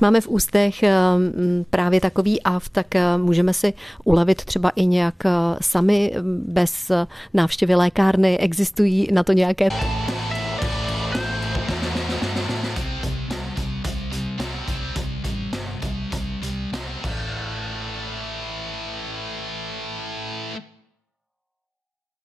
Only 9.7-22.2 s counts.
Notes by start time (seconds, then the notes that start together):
Already playing: A2 E3 A3
9.79 A1 A5, kick, crash
10.07 A1, snare, crash
10.31 E5, crash
10.59 A1 A2 E3 D5, kick, crash
10.64 A3
10.88 A1, crash
11.12 A1 C5, snare, crash
11.42 crash
11.55 kick
11.68 E2, kick, snare
11.82 snare
11.95 snare
12.09 snare
12.22 G2, snare
12.35 snare
12.49 A2, snare
12.63 snare
12.75 C2 C3 G3 C4, kick, closed hi-hat
13.02 C2 C3 G3, kick, closed hi-hat
13.28 C2 C3 G3, snare, closed hi-hat
13.56 C2 C3 G3, kick, closed hi-hat
13.84 C2 C3 G3, kick, closed hi-hat
14.12 C3 G3, closed hi-hat
14.38 C2 C3 G3 C4, snare, closed hi-hat
14.66 C2 C3 G3 C4, kick, closed hi-hat
14.95 C2 C3 G3, kick, closed hi-hat
15.24 A1 C3 G3, kick, closed hi-hat
15.52 G1 C3 G3, snare, closed hi-hat
15.82 C2 C3 G3, kick, closed hi-hat
16.11 C2 C3 G3, kick, closed hi-hat
16.42 C2 C3 G3, closed hi-hat
16.72 C2 C3 G3 C4, snare, closed hi-hat
17.02 A1 A2 E3, kick, crash
17.07 A3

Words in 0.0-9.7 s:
máme v ústech eh, právě takový aft, tak eh, můžeme si ulevit třeba i nějak eh, sami bez návštěvy lékárny. Existují na to nějaké